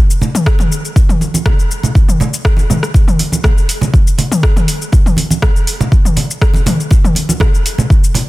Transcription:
0.10 shaker
0.21 muted conga, low conga, shaker
0.35 mid tom, shaker
0.46 kick, cross-stick, shaker
0.59 mid tom, muted conga, shaker
0.72 shaker
0.85 shaker
0.96 kick, muted conga, shaker
1.09 mid tom, shaker
1.21 high conga, shaker
1.34 high conga, shaker
1.46 kick, cross-stick, muted conga, low conga, shaker
1.59 shaker
1.71 shaker
1.83 muted conga, low conga, shaker
1.95 kick, high conga, shaker
2.09 mid tom, shaker
2.20 muted conga, low conga, shaker
2.34 shaker
2.45 kick, cross-stick
2.57 muted conga, high conga, shaker
2.70 mid tom, low conga, shaker
2.83 cross-stick, shaker
2.94 kick, muted conga, shaker
3.08 mid tom, shaker
3.19 open hi-hat, high conga, shaker
3.32 high conga, shaker
3.43 kick, cross-stick, muted conga, low conga, shaker
3.58 shaker
3.69 open hi-hat, shaker
3.81 muted conga, low conga, shaker
3.94 kick, high conga, shaker
4.07 shaker
4.18 open hi-hat, muted conga, low conga, shaker
4.32 mid tom, shaker
4.43 kick, cross-stick, shaker
4.56 mid tom, muted conga, shaker
4.68 open hi-hat, shaker
4.82 shaker
4.92 kick, muted conga, shaker
5.06 mid tom, shaker
5.17 open hi-hat, high conga, shaker
5.30 high conga, shaker
5.42 kick, cross-stick, muted conga, low conga, shaker
5.56 shaker
5.67 open hi-hat, shaker
5.81 muted conga, low conga, shaker
5.92 kick, high conga, shaker
6.05 mid tom, shaker
6.17 open hi-hat, muted conga, low conga, shaker
6.31 shaker
6.42 kick, cross-stick, shaker
6.54 muted conga, high conga, shaker
6.66 open hi-hat, mid tom, low conga, shaker
6.80 shaker
6.91 kick, muted conga, shaker
7.04 mid tom, shaker
7.15 open hi-hat, high conga, shaker
7.29 high conga, shaker
7.40 kick, cross-stick, muted conga, low conga, shaker
7.55 shaker
7.66 open hi-hat, shaker
7.78 muted conga, low conga, shaker
7.90 kick, high conga, shaker
8.04 shaker
8.14 open hi-hat, muted conga, low conga, shaker

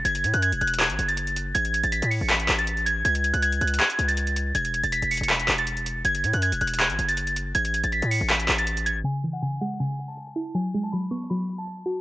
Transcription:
0.05 F#1 G#6, closed hi-hat
0.15 closed hi-hat
0.24 A2, closed hi-hat
0.34 F#2 F#6, closed hi-hat
0.42 G#6, closed hi-hat
0.52 E1, closed hi-hat
0.61 E1 F#6, closed hi-hat
0.67 closed hi-hat
0.74 closed hi-hat
0.80 G#6, clap, closed hi-hat
0.90 G#1, closed hi-hat
0.99 F#1, closed hi-hat
1.08 A6, closed hi-hat
1.17 closed hi-hat
1.27 closed hi-hat
1.36 closed hi-hat
1.55 A1 G#6, closed hi-hat
1.65 closed hi-hat
1.74 closed hi-hat
1.84 A1 A6, closed hi-hat
1.92 B6, closed hi-hat
2.02 A2, closed hi-hat
2.11 C#7, open hi-hat
2.21 A1
2.30 B6, clap, closed hi-hat
2.40 closed hi-hat
2.49 A1, clap, closed hi-hat
2.59 A6, closed hi-hat
2.67 closed hi-hat
2.77 closed hi-hat
2.86 G#6, closed hi-hat
3.05 C#2 G#6, closed hi-hat
3.15 closed hi-hat
3.24 closed hi-hat
3.33 C#2 F#6, closed hi-hat
3.42 G#6, closed hi-hat
3.52 closed hi-hat
3.61 C#2 F#6, closed hi-hat
3.67 closed hi-hat
3.74 closed hi-hat
3.80 G#6, clap, closed hi-hat
3.90 closed hi-hat
3.99 C#2, closed hi-hat
4.08 A6, closed hi-hat
4.17 closed hi-hat
4.27 closed hi-hat
4.36 closed hi-hat
4.55 E1 G#6, closed hi-hat
4.65 closed hi-hat
4.74 closed hi-hat
4.83 E1 A6, closed hi-hat
4.92 B6, closed hi-hat
5.02 E1, closed hi-hat
5.11 C#7, closed hi-hat, open hi-hat
5.17 E1, closed hi-hat
5.23 closed hi-hat
5.30 B6, clap
5.40 closed hi-hat
5.48 E1, clap, closed hi-hat
5.58 A6, closed hi-hat
5.67 closed hi-hat
5.77 closed hi-hat
5.86 closed hi-hat
6.05 F#1 G#6, closed hi-hat
6.15 closed hi-hat
6.24 A2, closed hi-hat
6.33 F#2 F#6, closed hi-hat
6.42 G#6, closed hi-hat
6.52 E1, closed hi-hat
6.61 E1 F#6, closed hi-hat
6.67 closed hi-hat
6.74 closed hi-hat
6.80 G#6, clap, closed hi-hat
6.90 G#1, closed hi-hat
6.99 F#1, closed hi-hat
7.08 A6, closed hi-hat
7.17 closed hi-hat
7.27 closed hi-hat
7.36 closed hi-hat
7.55 A1 G#6, closed hi-hat
7.65 closed hi-hat
7.74 closed hi-hat
7.84 A1 A6, closed hi-hat
7.92 B6, closed hi-hat
8.02 A2, closed hi-hat
8.11 C#7, open hi-hat
8.21 A1
8.30 B6, clap, closed hi-hat
8.40 closed hi-hat
8.48 A1, clap, closed hi-hat
8.58 A6, closed hi-hat
8.67 closed hi-hat
8.77 closed hi-hat
8.86 G#6, closed hi-hat
9.04 C#3 G#5, closed hi-hat
9.15 closed hi-hat
9.24 E3, closed hi-hat
9.33 F#5, closed hi-hat
9.42 C#3 G#5, closed hi-hat
9.52 closed hi-hat
9.61 G#3 F#5, closed hi-hat
9.67 closed hi-hat
9.74 closed hi-hat
9.80 C#3 G#5, closed hi-hat
9.90 closed hi-hat
9.99 closed hi-hat
10.08 A5, closed hi-hat
10.17 closed hi-hat
10.27 closed hi-hat
10.36 E4, closed hi-hat
10.54 F#3 G#5, closed hi-hat
10.65 closed hi-hat
10.74 G#3, closed hi-hat
10.83 A5, closed hi-hat
10.92 F#3 B5, closed hi-hat
11.02 closed hi-hat
11.11 B3 C#6, closed hi-hat
11.17 closed hi-hat
11.24 closed hi-hat
11.30 F#3 B5, closed hi-hat
11.40 closed hi-hat
11.49 closed hi-hat
11.58 A5, closed hi-hat
11.67 closed hi-hat
11.77 closed hi-hat
11.86 F#4, closed hi-hat

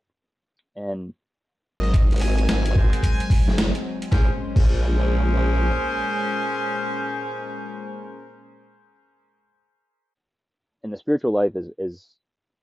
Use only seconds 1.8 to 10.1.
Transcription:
Already playing: G#1 F#3 G#3 C4
1.83 D#5
1.94 kick, closed hi-hat
2.11 G#1, closed hi-hat
2.13 closed hi-hat
2.16 closed hi-hat
2.18 closed hi-hat
2.20 G#5, cross-stick, closed hi-hat, open hi-hat
2.37 G#5, closed hi-hat
2.49 G#1, snare, closed hi-hat
2.66 closed hi-hat
2.75 F#4 G#4 A#4 C5, kick
2.93 closed hi-hat
3.03 G#5, kick, closed hi-hat
3.20 closed hi-hat
3.30 kick, open hi-hat
3.48 F#1, snare
3.58 snare, closed hi-hat
3.75 closed hi-hat
4.02 closed hi-hat
4.12 A#1 A#2 G#3 C#4 G#4 A#4 C5, kick, snare
4.56 A#1 C#4 G#4 A#4 C5, kick, crash

